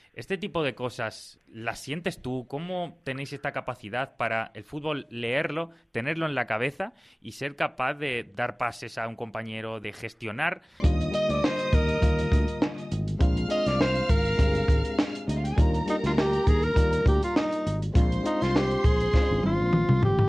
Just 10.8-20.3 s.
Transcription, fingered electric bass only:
X:1
M:4/4
L:1/16
Q:"Swing 16ths" 1/4=101
K:Eb
V:1 name="Fingered electric bass" clef=bass
E,,2 z D,, z2 E,,2 E,,2 D,, z3 A,,,2 | B,,,2 z C,,3 A,,,2 G,,,2 A,,, z3 D,,2 | E,,2 z D,,3 E,,2 E,,2 D,, z3 A,,,2 | B,,,2 z C,,3 B,,,2 z A,,, A,,, B,,,2 C,, G,,,2 |]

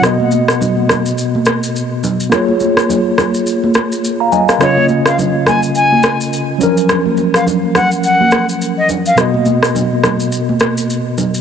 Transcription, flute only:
X:1
M:4/4
L:1/16
Q:"Swing 16ths" 1/4=105
K:Cblyd
V:1 name="Flute"
z16 | z16 | d2 z f z2 a z a3 z4 z | z3 f z2 g z g3 z2 e z f |
z16 |]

